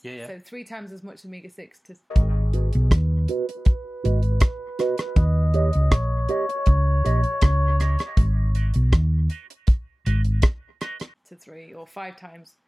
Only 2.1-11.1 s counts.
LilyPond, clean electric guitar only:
\new Staff \with { instrumentName = "Clean electric guitar" } { \time 4/4 \key gis \minor \tempo 4 = 80 r8 <fis' b' dis''>8 r8 <fis' b' dis''>8 r8 <fis' b' dis''>8 r8 <fis' b' dis''>8 | r8 <g' cis'' dis''>8 r8 <g' cis'' dis''>8 r8 <g' cis'' dis''>8 r8 <g' cis'' dis''>8 | r8 <fis' b' dis''>8 r8 <fis' b' dis''>8 r8 <fis' b' dis''>8 r8 <fis' b' dis''>8 | }